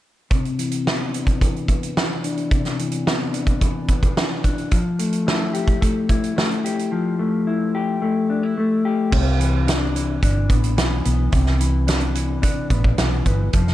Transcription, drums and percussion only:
0.31 kick medium
0.31 closed hi-hat medium
0.45 closed hi-hat soft
0.59 closed hi-hat medium
0.72 closed hi-hat soft
0.87 snare loud
1.14 closed hi-hat medium
1.27 kick medium
1.27 closed hi-hat soft
1.41 kick medium
1.41 closed hi-hat medium
1.56 closed hi-hat soft
1.68 kick medium
1.68 closed hi-hat medium
1.83 closed hi-hat soft
1.97 snare loud
2.24 closed hi-hat medium
2.37 closed hi-hat soft
2.51 kick medium
2.51 closed hi-hat medium
2.65 snare soft
2.65 closed hi-hat soft
2.79 closed hi-hat medium
2.92 closed hi-hat soft
3.07 snare loud
3.34 closed hi-hat medium
3.47 kick medium
3.47 closed hi-hat soft
3.61 kick medium
3.61 closed hi-hat medium
3.88 kick medium
3.88 closed hi-hat medium
4.03 kick medium
4.03 closed hi-hat soft
4.17 snare loud
4.44 kick medium
4.44 closed hi-hat medium
4.58 closed hi-hat soft
4.71 kick medium
4.71 closed hi-hat medium
4.99 closed hi-hat medium
5.13 closed hi-hat soft
5.28 snare loud
5.55 closed hi-hat medium
5.68 kick medium
5.68 closed hi-hat soft
5.82 kick medium
5.82 closed hi-hat medium
6.09 kick medium
6.09 closed hi-hat medium
6.24 closed hi-hat soft
6.38 snare medium
6.51 closed hi-hat soft
6.66 closed hi-hat medium
6.79 closed hi-hat soft
9.12 kick medium
9.12 crash medium
9.41 closed hi-hat medium
9.68 snare loud
9.68 closed hi-hat medium
9.96 closed hi-hat medium
10.23 kick medium
10.23 closed hi-hat medium
10.50 kick medium
10.50 closed hi-hat medium
10.64 closed hi-hat medium
10.78 snare loud
10.78 closed hi-hat medium
11.05 closed hi-hat medium
11.32 kick medium
11.32 closed hi-hat medium
11.46 snare soft
11.61 closed hi-hat medium
11.88 snare medium
11.88 closed hi-hat medium
12.00 closed hi-hat soft
12.15 closed hi-hat medium
12.43 kick medium
12.43 closed hi-hat medium
12.70 kick medium
12.70 closed hi-hat medium
12.84 kick medium
12.98 snare loud
12.98 closed hi-hat medium
13.26 kick medium
13.26 closed hi-hat medium
13.53 kick medium
13.53 closed hi-hat medium
13.67 snare soft

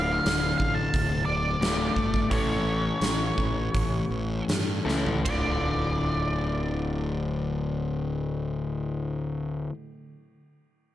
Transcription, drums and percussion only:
0.26 snare loud
0.26 open hi-hat soft
0.60 kick medium
0.94 kick medium
0.94 open hi-hat soft
1.62 snare loud
1.62 open hi-hat soft
1.96 kick medium
2.14 kick medium
2.31 kick medium
2.31 open hi-hat soft
3.01 snare medium
3.01 open hi-hat soft
3.38 kick medium
3.75 kick medium
3.75 open hi-hat soft
4.49 snare loud
4.49 open hi-hat soft
4.88 snare soft
5.06 floor tom medium
5.25 kick medium
5.25 floor tom medium
5.25 ride bell medium

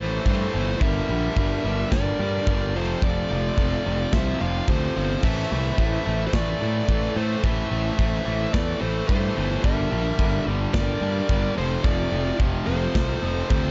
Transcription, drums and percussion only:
0.26 kick medium
0.26 china medium
0.81 kick loud
0.81 china medium
1.37 kick medium
1.37 china medium
1.92 kick loud
1.92 snare loud
1.92 china medium
2.47 kick medium
2.47 china medium
3.02 kick loud
3.02 china medium
3.58 kick medium
3.58 china medium
4.13 kick loud
4.13 snare loud
4.13 china medium
4.68 kick loud
4.68 china medium
5.23 kick loud
5.23 crash loud
5.23 china medium
5.78 kick medium
5.78 china medium
6.33 kick loud
6.33 snare loud
6.33 china medium
6.89 kick loud
6.89 china medium
7.44 kick loud
7.44 china medium
7.99 kick medium
7.99 china medium
8.54 kick loud
8.54 snare loud
8.54 china medium
9.09 kick loud
9.09 china medium
9.64 kick loud
9.64 china medium
10.19 kick medium
10.19 china medium
10.74 kick loud
10.74 snare loud
10.74 china medium
11.29 kick loud
11.29 china medium
11.84 kick loud
11.84 china medium
12.40 kick medium
12.40 china medium
12.95 kick loud
12.95 snare loud
12.95 china medium
13.50 kick medium
13.50 china medium

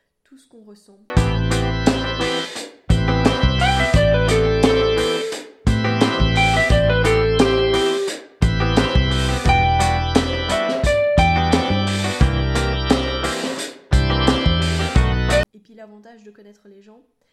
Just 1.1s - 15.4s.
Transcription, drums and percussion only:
1.17 kick loud
1.17 closed hi-hat medium
1.51 closed hi-hat medium
1.86 snare loud
1.86 closed hi-hat medium
2.21 open hi-hat medium
2.56 closed hi-hat medium
2.90 kick medium
2.90 closed hi-hat medium
3.25 snare loud
3.25 closed hi-hat medium
3.43 kick medium
3.59 open hi-hat medium
3.94 kick loud
3.94 closed hi-hat medium
4.28 closed hi-hat medium
4.63 snare loud
4.63 closed hi-hat medium
4.98 open hi-hat medium
5.32 closed hi-hat medium
5.67 kick medium
5.67 closed hi-hat medium
6.01 snare loud
6.01 closed hi-hat medium
6.20 kick medium
6.36 open hi-hat medium
6.70 kick medium
6.70 closed hi-hat medium
7.05 closed hi-hat medium
7.39 snare loud
7.39 closed hi-hat medium
7.74 open hi-hat medium
8.08 closed hi-hat medium
8.42 kick medium
8.42 closed hi-hat medium
8.76 snare medium
8.76 closed hi-hat medium
8.95 kick medium
9.11 open hi-hat medium
9.45 kick loud
9.45 closed hi-hat medium
9.80 closed hi-hat medium
10.15 snare loud
10.15 closed hi-hat medium
10.49 closed hi-hat medium
10.69 snare soft
10.84 kick medium
10.84 closed hi-hat medium
11.18 kick medium
11.18 closed hi-hat medium
11.52 snare loud
11.52 closed hi-hat medium
11.87 open hi-hat medium
12.21 kick loud
12.21 closed hi-hat medium
12.55 closed hi-hat medium
12.90 snare loud
12.90 closed hi-hat medium
13.24 open hi-hat medium
13.44 snare soft
13.59 closed hi-hat medium
13.93 kick medium
13.93 closed hi-hat medium
14.27 snare loud
14.27 closed hi-hat medium
14.46 kick medium
14.62 open hi-hat medium
14.96 kick medium
14.96 closed hi-hat medium
15.30 closed hi-hat medium

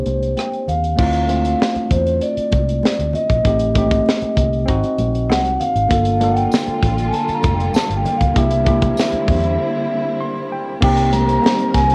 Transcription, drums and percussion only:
0.06 closed hi-hat medium
0.06 high conga medium
0.23 closed hi-hat soft
0.37 cross-stick loud
0.37 closed hi-hat medium
0.37 muted conga soft
0.37 high conga medium
0.52 closed hi-hat soft
0.52 muted conga soft
0.68 closed hi-hat medium
0.68 low conga medium
0.84 closed hi-hat soft
0.99 kick loud
0.99 crash loud
0.99 muted conga soft
1.13 closed hi-hat medium
1.29 closed hi-hat medium
1.29 high conga medium
1.45 closed hi-hat medium
1.60 snare loud
1.60 muted conga soft
1.75 closed hi-hat soft
1.75 muted conga soft
1.75 high conga soft
1.91 kick medium
1.91 closed hi-hat medium
1.91 low conga medium
2.07 closed hi-hat soft
2.21 closed hi-hat medium
2.37 closed hi-hat soft
2.52 kick medium
2.52 closed hi-hat medium
2.52 high conga medium
2.69 closed hi-hat soft
2.83 snare loud
2.83 muted conga soft
2.83 high conga medium
2.97 closed hi-hat soft
2.97 muted conga soft
3.13 closed hi-hat medium
3.13 low conga medium
3.30 kick medium
3.30 closed hi-hat soft
3.45 kick loud
3.45 closed hi-hat medium
3.59 closed hi-hat medium
3.59 muted conga soft
3.75 kick medium
3.75 closed hi-hat medium
3.75 high conga medium
3.91 kick medium
3.91 closed hi-hat medium
4.06 snare loud
4.06 muted conga soft
4.22 closed hi-hat soft
4.22 muted conga soft
4.22 high conga soft
4.37 kick medium
4.37 closed hi-hat medium
4.37 low conga medium
4.53 closed hi-hat soft
4.68 kick medium
4.68 closed hi-hat medium
4.68 muted conga soft
4.83 closed hi-hat soft
4.83 muted conga soft
4.98 closed hi-hat medium
4.98 high conga medium
5.15 closed hi-hat soft
5.30 snare loud
5.30 muted conga soft
5.30 high conga medium
5.45 closed hi-hat soft
5.45 muted conga soft
5.60 closed hi-hat medium
5.60 low conga medium
5.76 closed hi-hat medium
5.90 kick loud
5.90 closed hi-hat medium
5.90 muted conga soft
6.05 closed hi-hat medium
6.05 muted conga soft
6.21 closed hi-hat medium
6.21 high conga medium
6.36 closed hi-hat soft
6.52 snare loud
6.52 tambourine medium
6.66 closed hi-hat soft
6.66 muted conga soft
6.66 high conga soft
6.82 kick medium
6.82 closed hi-hat medium
6.82 low conga medium
6.98 closed hi-hat medium
7.13 closed hi-hat medium
7.13 muted conga soft
7.28 closed hi-hat medium
7.28 muted conga soft
7.43 kick loud
7.43 closed hi-hat medium
7.43 high conga medium
7.60 closed hi-hat soft
7.74 snare loud
7.74 tambourine medium
7.74 high conga medium
7.91 closed hi-hat soft
8.05 closed hi-hat medium
8.05 low conga medium
8.21 kick medium
8.21 closed hi-hat medium
8.36 kick loud
8.36 closed hi-hat medium
8.51 closed hi-hat medium
8.66 kick medium
8.66 closed hi-hat medium
8.66 high conga medium
8.82 kick loud
8.82 closed hi-hat medium
8.97 snare loud
8.97 tambourine medium
8.97 muted conga soft
9.12 closed hi-hat soft
9.12 muted conga soft
9.12 high conga soft
9.28 kick medium
9.28 open hi-hat medium
9.28 low conga medium
9.44 closed hi-hat soft
10.82 kick loud
10.82 crash loud
10.97 closed hi-hat medium
11.13 closed hi-hat medium
11.13 high conga medium
11.29 closed hi-hat medium
11.44 snare loud
11.44 muted conga soft
11.58 closed hi-hat medium
11.74 kick medium
11.74 snare soft
11.74 closed hi-hat medium
11.74 low conga medium
11.90 closed hi-hat medium

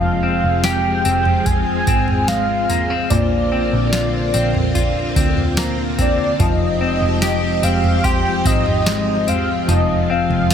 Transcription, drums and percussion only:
0.64 snare loud
0.64 tambourine medium
1.05 tambourine medium
1.25 floor tom medium
1.46 kick medium
1.46 floor tom medium
1.46 tambourine medium
1.87 kick loud
1.87 tambourine medium
2.08 floor tom medium
2.28 snare loud
2.28 tambourine medium
2.69 floor tom medium
2.69 tambourine medium
3.10 floor tom loud
3.10 tambourine medium
3.93 snare loud
3.93 tambourine loud
4.34 tambourine medium
4.54 floor tom medium
4.75 kick medium
4.75 floor tom medium
4.75 tambourine medium
5.16 kick loud
5.16 tambourine medium
5.37 floor tom medium
5.57 snare loud
5.57 tambourine medium
5.99 kick medium
5.99 floor tom medium
5.99 tambourine medium
6.40 kick loud
6.40 floor tom loud
6.40 tambourine medium
7.22 snare loud
7.22 tambourine medium
7.63 tambourine medium
7.84 floor tom medium
8.04 kick medium
8.04 floor tom medium
8.04 tambourine medium
8.45 kick loud
8.45 tambourine medium
8.66 floor tom medium
8.86 snare loud
8.86 tambourine loud
9.28 floor tom medium
9.28 tambourine medium
9.69 floor tom loud
9.69 tambourine medium
10.31 floor tom medium
10.51 snare loud
10.51 tambourine loud

